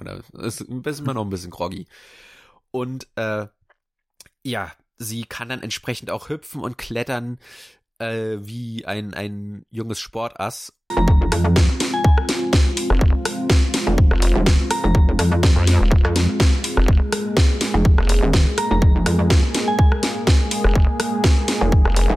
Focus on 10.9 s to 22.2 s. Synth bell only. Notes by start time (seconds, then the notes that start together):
10.97 A#5
11.93 G#5
12.05 G#5
14.71 A#5
14.84 A#5
18.58 A#5
18.71 A#5
19.68 G#5
19.79 G#5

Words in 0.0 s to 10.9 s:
Ist ein bisschen mal noch ein bisschen groggy. Und äh, ja, sie kann dann entsprechend auch hüpfen und klettern äh, wie ein, ein junges Sportass.